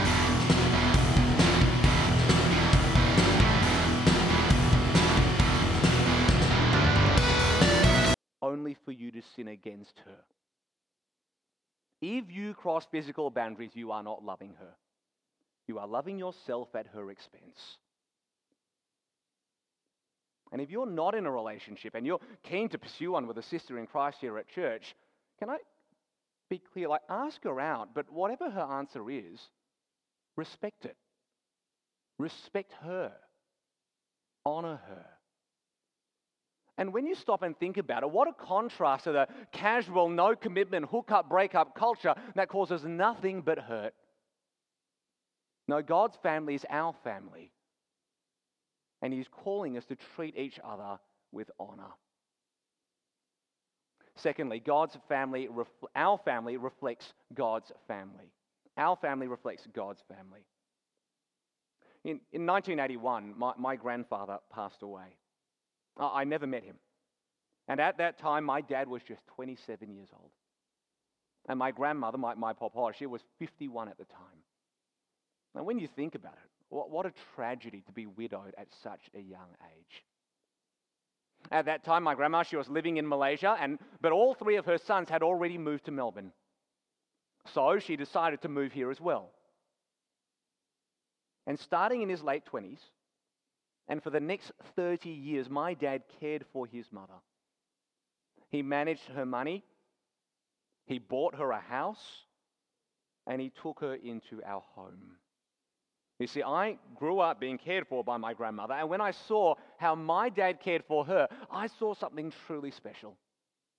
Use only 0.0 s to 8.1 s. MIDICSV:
0, 0, Header, 1, 6, 480
1, 0, Start_track
1, 0, Key_signature, 1, "minor"
1, 0, Tempo, 446097
1, 54, Time_signature, 4, 2, 24, 8
1, 8761, End_track
2, 0, Start_track
2, 0, Title_t, "Lead electric guitar"
2, 0, Program_c, 0, 29
2, 7718, Note_on_c, 0, 71, 89
2, 8193, Note_on_c, 0, 74, 95
2, 8220, Note_off_c, 0, 71, 0
2, 8430, Note_off_c, 0, 74, 0
2, 8434, Note_on_c, 0, 76, 101
2, 8656, Note_off_c, 0, 76, 0
2, 8669, Note_on_c, 0, 76, 115
2, 8761, Note_off_c, 0, 76, 0
2, 8761, End_track
3, 0, Start_track
3, 0, Title_t, "Distorted electric guitar"
3, 0, Program_c, 1, 30
3, 554, Note_on_c, 1, 52, 98
3, 772, Note_off_c, 1, 52, 0
3, 1026, Note_on_c, 1, 52, 107
3, 1486, Note_off_c, 1, 52, 0
3, 1736, Note_on_c, 1, 52, 85
3, 1965, Note_off_c, 1, 52, 0
3, 2466, Note_on_c, 1, 52, 93
3, 2690, Note_off_c, 1, 52, 0
3, 2934, Note_on_c, 1, 52, 106
3, 3399, Note_off_c, 1, 52, 0
3, 4374, Note_on_c, 1, 52, 93
3, 4609, Note_off_c, 1, 52, 0
3, 4860, Note_on_c, 1, 52, 104
3, 5328, Note_off_c, 1, 52, 0
3, 5574, Note_on_c, 1, 52, 88
3, 5791, Note_off_c, 1, 52, 0
3, 6283, Note_on_c, 1, 52, 93
3, 6517, Note_off_c, 1, 52, 0
3, 6768, Note_on_c, 1, 52, 95
3, 7236, Note_off_c, 1, 52, 0
3, 8761, End_track
4, 0, Start_track
4, 0, Title_t, "Distorted electric guitar"
4, 0, Program_c, 2, 30
4, 50, Note_on_c, 2, 40, 83
4, 57, Note_on_c, 2, 47, 87
4, 57, Note_on_c, 2, 52, 96
4, 277, Note_off_c, 2, 40, 0
4, 281, Note_off_c, 2, 47, 0
4, 281, Note_off_c, 2, 52, 0
4, 294, Note_on_c, 2, 40, 76
4, 299, Note_on_c, 2, 47, 72
4, 509, Note_off_c, 2, 40, 0
4, 512, Note_off_c, 2, 47, 0
4, 530, Note_on_c, 2, 40, 72
4, 540, Note_on_c, 2, 47, 77
4, 747, Note_off_c, 2, 40, 0
4, 752, Note_off_c, 2, 47, 0
4, 777, Note_on_c, 2, 40, 81
4, 783, Note_on_c, 2, 47, 88
4, 796, Note_on_c, 2, 52, 92
4, 1000, Note_off_c, 2, 40, 0
4, 1004, Note_off_c, 2, 47, 0
4, 1010, Note_off_c, 2, 52, 0
4, 1028, Note_on_c, 2, 40, 70
4, 1033, Note_on_c, 2, 47, 90
4, 1236, Note_off_c, 2, 40, 0
4, 1239, Note_off_c, 2, 47, 0
4, 1254, Note_on_c, 2, 40, 69
4, 1260, Note_on_c, 2, 47, 77
4, 1469, Note_off_c, 2, 40, 0
4, 1472, Note_off_c, 2, 47, 0
4, 1496, Note_on_c, 2, 40, 83
4, 1503, Note_on_c, 2, 47, 91
4, 1509, Note_on_c, 2, 52, 102
4, 1720, Note_off_c, 2, 40, 0
4, 1724, Note_off_c, 2, 47, 0
4, 1726, Note_off_c, 2, 52, 0
4, 1742, Note_on_c, 2, 40, 66
4, 1745, Note_on_c, 2, 47, 80
4, 1954, Note_off_c, 2, 40, 0
4, 1955, Note_off_c, 2, 47, 0
4, 1988, Note_on_c, 2, 40, 88
4, 1997, Note_on_c, 2, 47, 99
4, 2001, Note_on_c, 2, 52, 99
4, 2206, Note_off_c, 2, 40, 0
4, 2211, Note_off_c, 2, 47, 0
4, 2213, Note_off_c, 2, 52, 0
4, 2237, Note_on_c, 2, 40, 72
4, 2239, Note_on_c, 2, 47, 81
4, 2441, Note_off_c, 2, 40, 0
4, 2442, Note_off_c, 2, 47, 0
4, 2470, Note_on_c, 2, 40, 79
4, 2472, Note_on_c, 2, 47, 80
4, 2678, Note_off_c, 2, 40, 0
4, 2678, Note_off_c, 2, 47, 0
4, 2704, Note_on_c, 2, 40, 90
4, 2711, Note_on_c, 2, 52, 97
4, 2712, Note_on_c, 2, 47, 84
4, 2924, Note_off_c, 2, 40, 0
4, 2928, Note_off_c, 2, 47, 0
4, 2928, Note_off_c, 2, 52, 0
4, 2951, Note_on_c, 2, 40, 74
4, 2952, Note_on_c, 2, 47, 78
4, 3158, Note_off_c, 2, 40, 0
4, 3158, Note_off_c, 2, 47, 0
4, 3192, Note_on_c, 2, 40, 97
4, 3196, Note_on_c, 2, 47, 92
4, 3202, Note_on_c, 2, 52, 109
4, 3408, Note_off_c, 2, 40, 0
4, 3410, Note_off_c, 2, 47, 0
4, 3413, Note_off_c, 2, 52, 0
4, 3422, Note_on_c, 2, 43, 87
4, 3433, Note_on_c, 2, 55, 88
4, 3434, Note_on_c, 2, 50, 90
4, 3643, Note_off_c, 2, 43, 0
4, 3648, Note_off_c, 2, 55, 0
4, 3649, Note_off_c, 2, 50, 0
4, 3675, Note_on_c, 2, 45, 90
4, 3678, Note_on_c, 2, 52, 91
4, 3687, Note_on_c, 2, 57, 95
4, 3890, Note_off_c, 2, 45, 0
4, 3891, Note_off_c, 2, 52, 0
4, 3896, Note_off_c, 2, 57, 0
4, 3904, Note_on_c, 2, 40, 86
4, 3913, Note_on_c, 2, 52, 102
4, 3914, Note_on_c, 2, 47, 93
4, 4124, Note_off_c, 2, 40, 0
4, 4129, Note_off_c, 2, 47, 0
4, 4129, Note_off_c, 2, 52, 0
4, 4152, Note_on_c, 2, 40, 76
4, 4162, Note_on_c, 2, 47, 85
4, 4359, Note_off_c, 2, 40, 0
4, 4364, Note_off_c, 2, 47, 0
4, 4393, Note_on_c, 2, 40, 77
4, 4396, Note_on_c, 2, 47, 85
4, 4599, Note_off_c, 2, 40, 0
4, 4601, Note_off_c, 2, 47, 0
4, 4615, Note_on_c, 2, 40, 93
4, 4623, Note_on_c, 2, 47, 88
4, 4628, Note_on_c, 2, 52, 93
4, 4840, Note_off_c, 2, 40, 0
4, 4844, Note_off_c, 2, 47, 0
4, 4846, Note_off_c, 2, 52, 0
4, 4881, Note_on_c, 2, 40, 77
4, 4886, Note_on_c, 2, 47, 91
4, 5083, Note_off_c, 2, 40, 0
4, 5086, Note_off_c, 2, 47, 0
4, 5109, Note_on_c, 2, 47, 81
4, 5111, Note_on_c, 2, 40, 75
4, 5317, Note_off_c, 2, 47, 0
4, 5318, Note_off_c, 2, 40, 0
4, 5353, Note_on_c, 2, 40, 83
4, 5365, Note_on_c, 2, 47, 97
4, 5368, Note_on_c, 2, 52, 87
4, 5569, Note_off_c, 2, 40, 0
4, 5575, Note_off_c, 2, 47, 0
4, 5576, Note_off_c, 2, 52, 0
4, 5584, Note_on_c, 2, 40, 76
4, 5593, Note_on_c, 2, 47, 78
4, 5794, Note_off_c, 2, 40, 0
4, 5799, Note_off_c, 2, 47, 0
4, 5818, Note_on_c, 2, 40, 94
4, 5829, Note_on_c, 2, 47, 89
4, 5833, Note_on_c, 2, 52, 100
4, 6041, Note_off_c, 2, 40, 0
4, 6047, Note_off_c, 2, 47, 0
4, 6049, Note_off_c, 2, 52, 0
4, 6062, Note_on_c, 2, 40, 68
4, 6073, Note_on_c, 2, 47, 75
4, 6274, Note_off_c, 2, 40, 0
4, 6279, Note_off_c, 2, 47, 0
4, 6304, Note_on_c, 2, 40, 74
4, 6310, Note_on_c, 2, 47, 80
4, 6515, Note_off_c, 2, 40, 0
4, 6517, Note_off_c, 2, 47, 0
4, 6537, Note_on_c, 2, 40, 85
4, 6545, Note_on_c, 2, 47, 84
4, 6548, Note_on_c, 2, 52, 102
4, 6761, Note_off_c, 2, 40, 0
4, 6765, Note_off_c, 2, 47, 0
4, 6766, Note_off_c, 2, 52, 0
4, 6776, Note_on_c, 2, 40, 74
4, 6776, Note_on_c, 2, 47, 85
4, 6979, Note_off_c, 2, 40, 0
4, 6986, Note_off_c, 2, 47, 0
4, 6992, Note_on_c, 2, 40, 86
4, 6999, Note_on_c, 2, 47, 96
4, 7008, Note_on_c, 2, 52, 102
4, 7228, Note_off_c, 2, 40, 0
4, 7232, Note_off_c, 2, 47, 0
4, 7236, Note_off_c, 2, 52, 0
4, 7245, Note_on_c, 2, 57, 92
4, 7246, Note_on_c, 2, 50, 89
4, 7254, Note_on_c, 2, 62, 104
4, 7472, Note_off_c, 2, 50, 0
4, 7475, Note_off_c, 2, 57, 0
4, 7479, Note_off_c, 2, 62, 0
4, 7479, Note_on_c, 2, 43, 94
4, 7485, Note_on_c, 2, 50, 86
4, 7486, Note_on_c, 2, 55, 91
4, 7700, Note_off_c, 2, 43, 0
4, 7704, Note_on_c, 2, 40, 84
4, 7714, Note_off_c, 2, 50, 0
4, 7715, Note_off_c, 2, 55, 0
4, 7724, Note_on_c, 2, 47, 101
4, 7731, Note_on_c, 2, 52, 100
4, 8416, Note_off_c, 2, 47, 0
4, 8424, Note_off_c, 2, 40, 0
4, 8429, Note_on_c, 2, 47, 84
4, 8437, Note_off_c, 2, 52, 0
4, 8451, Note_on_c, 2, 54, 99
4, 8460, Note_on_c, 2, 59, 103
4, 8761, Note_off_c, 2, 47, 0
4, 8761, Note_off_c, 2, 54, 0
4, 8761, Note_off_c, 2, 59, 0
4, 8761, End_track
5, 0, Start_track
5, 0, Title_t, "Picked electric bass"
5, 0, Program_c, 3, 34
5, 59, Note_on_c, 3, 28, 93
5, 391, Note_off_c, 3, 28, 0
5, 538, Note_on_c, 3, 28, 83
5, 703, Note_off_c, 3, 28, 0
5, 791, Note_on_c, 3, 28, 91
5, 952, Note_off_c, 3, 28, 0
5, 1013, Note_on_c, 3, 28, 88
5, 1180, Note_off_c, 3, 28, 0
5, 1253, Note_on_c, 3, 28, 87
5, 1420, Note_off_c, 3, 28, 0
5, 1499, Note_on_c, 3, 28, 88
5, 1831, Note_off_c, 3, 28, 0
5, 1979, Note_on_c, 3, 28, 97
5, 2144, Note_off_c, 3, 28, 0
5, 2228, Note_on_c, 3, 28, 84
5, 2390, Note_off_c, 3, 28, 0
5, 2464, Note_on_c, 3, 28, 92
5, 2627, Note_off_c, 3, 28, 0
5, 2703, Note_on_c, 3, 28, 89
5, 2866, Note_off_c, 3, 28, 0
5, 2946, Note_on_c, 3, 28, 93
5, 3108, Note_off_c, 3, 28, 0
5, 3182, Note_on_c, 3, 30, 84
5, 3346, Note_off_c, 3, 30, 0
5, 3423, Note_on_c, 3, 31, 89
5, 3587, Note_off_c, 3, 31, 0
5, 3657, Note_on_c, 3, 33, 84
5, 3823, Note_off_c, 3, 33, 0
5, 3891, Note_on_c, 3, 28, 96
5, 4226, Note_off_c, 3, 28, 0
5, 4371, Note_on_c, 3, 28, 91
5, 4539, Note_off_c, 3, 28, 0
5, 4615, Note_on_c, 3, 28, 90
5, 4782, Note_off_c, 3, 28, 0
5, 4848, Note_on_c, 3, 28, 93
5, 5017, Note_off_c, 3, 28, 0
5, 5086, Note_on_c, 3, 28, 89
5, 5256, Note_off_c, 3, 28, 0
5, 5333, Note_on_c, 3, 28, 84
5, 5667, Note_off_c, 3, 28, 0
5, 5806, Note_on_c, 3, 28, 95
5, 5976, Note_off_c, 3, 28, 0
5, 6047, Note_on_c, 3, 28, 88
5, 6216, Note_off_c, 3, 28, 0
5, 6290, Note_on_c, 3, 28, 90
5, 6458, Note_off_c, 3, 28, 0
5, 6535, Note_on_c, 3, 28, 89
5, 6701, Note_off_c, 3, 28, 0
5, 6764, Note_on_c, 3, 28, 90
5, 6934, Note_off_c, 3, 28, 0
5, 6991, Note_on_c, 3, 28, 92
5, 7166, Note_off_c, 3, 28, 0
5, 7237, Note_on_c, 3, 38, 84
5, 7410, Note_off_c, 3, 38, 0
5, 7485, Note_on_c, 3, 31, 83
5, 7655, Note_off_c, 3, 31, 0
5, 7716, Note_on_c, 3, 28, 98
5, 7869, Note_off_c, 3, 28, 0
5, 7955, Note_on_c, 3, 28, 93
5, 8108, Note_off_c, 3, 28, 0
5, 8191, Note_on_c, 3, 28, 89
5, 8345, Note_off_c, 3, 28, 0
5, 8439, Note_on_c, 3, 35, 96
5, 8591, Note_off_c, 3, 35, 0
5, 8679, Note_on_c, 3, 35, 90
5, 8761, Note_off_c, 3, 35, 0
5, 8761, End_track
6, 0, Start_track
6, 0, Title_t, "Drums"
6, 52, Note_on_c, 9, 46, 60
6, 160, Note_off_c, 9, 46, 0
6, 424, Note_on_c, 9, 38, 33
6, 532, Note_off_c, 9, 38, 0
6, 534, Note_on_c, 9, 46, 54
6, 536, Note_on_c, 9, 38, 112
6, 642, Note_off_c, 9, 46, 0
6, 643, Note_off_c, 9, 38, 0
6, 1010, Note_on_c, 9, 46, 62
6, 1014, Note_on_c, 9, 36, 108
6, 1117, Note_off_c, 9, 46, 0
6, 1121, Note_off_c, 9, 36, 0
6, 1256, Note_on_c, 9, 36, 89
6, 1364, Note_off_c, 9, 36, 0
6, 1497, Note_on_c, 9, 46, 60
6, 1498, Note_on_c, 9, 38, 108
6, 1604, Note_off_c, 9, 46, 0
6, 1605, Note_off_c, 9, 38, 0
6, 1738, Note_on_c, 9, 36, 81
6, 1846, Note_off_c, 9, 36, 0
6, 1980, Note_on_c, 9, 36, 113
6, 1983, Note_on_c, 9, 46, 64
6, 2087, Note_off_c, 9, 36, 0
6, 2091, Note_off_c, 9, 46, 0
6, 2348, Note_on_c, 9, 38, 32
6, 2455, Note_off_c, 9, 38, 0
6, 2467, Note_on_c, 9, 46, 58
6, 2468, Note_on_c, 9, 38, 108
6, 2574, Note_off_c, 9, 46, 0
6, 2575, Note_off_c, 9, 38, 0
6, 2940, Note_on_c, 9, 36, 110
6, 2946, Note_on_c, 9, 46, 55
6, 3048, Note_off_c, 9, 36, 0
6, 3053, Note_off_c, 9, 46, 0
6, 3179, Note_on_c, 9, 36, 89
6, 3287, Note_off_c, 9, 36, 0
6, 3416, Note_on_c, 9, 46, 56
6, 3417, Note_on_c, 9, 38, 110
6, 3524, Note_off_c, 9, 46, 0
6, 3525, Note_off_c, 9, 38, 0
6, 3658, Note_on_c, 9, 36, 103
6, 3766, Note_off_c, 9, 36, 0
6, 3900, Note_on_c, 9, 46, 55
6, 4008, Note_off_c, 9, 46, 0
6, 4375, Note_on_c, 9, 46, 59
6, 4376, Note_on_c, 9, 38, 108
6, 4482, Note_off_c, 9, 46, 0
6, 4483, Note_off_c, 9, 38, 0
6, 4842, Note_on_c, 9, 46, 60
6, 4850, Note_on_c, 9, 36, 113
6, 4950, Note_off_c, 9, 46, 0
6, 4957, Note_off_c, 9, 36, 0
6, 5089, Note_on_c, 9, 36, 85
6, 5197, Note_off_c, 9, 36, 0
6, 5325, Note_on_c, 9, 46, 63
6, 5326, Note_on_c, 9, 38, 109
6, 5433, Note_off_c, 9, 46, 0
6, 5434, Note_off_c, 9, 38, 0
6, 5567, Note_on_c, 9, 36, 86
6, 5674, Note_off_c, 9, 36, 0
6, 5808, Note_on_c, 9, 36, 113
6, 5808, Note_on_c, 9, 46, 64
6, 5915, Note_off_c, 9, 36, 0
6, 5916, Note_off_c, 9, 46, 0
6, 6166, Note_on_c, 9, 38, 32
6, 6274, Note_off_c, 9, 38, 0
6, 6279, Note_on_c, 9, 46, 61
6, 6280, Note_on_c, 9, 38, 104
6, 6387, Note_off_c, 9, 46, 0
6, 6388, Note_off_c, 9, 38, 0
6, 6765, Note_on_c, 9, 36, 112
6, 6770, Note_on_c, 9, 38, 64
6, 6873, Note_off_c, 9, 36, 0
6, 6878, Note_off_c, 9, 38, 0
6, 6897, Note_on_c, 9, 38, 60
6, 7005, Note_off_c, 9, 38, 0
6, 7012, Note_on_c, 9, 48, 73
6, 7119, Note_off_c, 9, 48, 0
6, 7126, Note_on_c, 9, 48, 62
6, 7233, Note_off_c, 9, 48, 0
6, 7241, Note_on_c, 9, 47, 85
6, 7349, Note_off_c, 9, 47, 0
6, 7363, Note_on_c, 9, 45, 77
6, 7471, Note_off_c, 9, 45, 0
6, 7485, Note_on_c, 9, 43, 90
6, 7592, Note_off_c, 9, 43, 0
6, 7599, Note_on_c, 9, 43, 80
6, 7707, Note_off_c, 9, 43, 0
6, 7719, Note_on_c, 9, 49, 117
6, 7721, Note_on_c, 9, 36, 117
6, 7827, Note_off_c, 9, 49, 0
6, 7828, Note_off_c, 9, 36, 0
6, 7954, Note_on_c, 9, 46, 66
6, 8062, Note_off_c, 9, 46, 0
6, 8192, Note_on_c, 9, 46, 87
6, 8193, Note_on_c, 9, 38, 110
6, 8300, Note_off_c, 9, 46, 0
6, 8301, Note_off_c, 9, 38, 0
6, 8427, Note_on_c, 9, 46, 62
6, 8436, Note_on_c, 9, 36, 100
6, 8535, Note_off_c, 9, 46, 0
6, 8543, Note_off_c, 9, 36, 0
6, 8547, Note_on_c, 9, 38, 36
6, 8655, Note_off_c, 9, 38, 0
6, 8672, Note_on_c, 9, 46, 87
6, 8761, Note_off_c, 9, 46, 0
6, 8761, End_track
0, 0, End_of_file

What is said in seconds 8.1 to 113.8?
only for you to sin against her. If you cross physical boundaries, you are not loving her. You are loving yourself at her expense. And if you're not in a relationship and you're keen to pursue one with a sister in Christ here at church, can I be clear? Like, ask her out, but whatever her answer is, respect it. respect her, honor her. And when you stop and think about it, what a contrast to the casual, no commitment, hookup, breakup culture that causes nothing but hurt. No, God's family is our family. And He's calling us to treat each other with honor. Secondly, God's family, our family reflects God's family. Our family reflects God's family. In, in 1981, my, my grandfather passed away. I never met him. And at that time, my dad was just 27 years old. And my grandmother, my, my papa, she was 51 at the time. Now, when you think about it, what, what a tragedy to be widowed at such a young age. At that time, my grandma, she was living in Malaysia, and, but all three of her sons had already moved to Melbourne. So she decided to move here as well. And starting in his late 20s, and for the next 30 years, my dad cared for his mother. He managed her money, he bought her a house, and he took her into our home. You see, I grew up being cared for by my grandmother, and when I saw how my dad cared for her, I saw something truly special,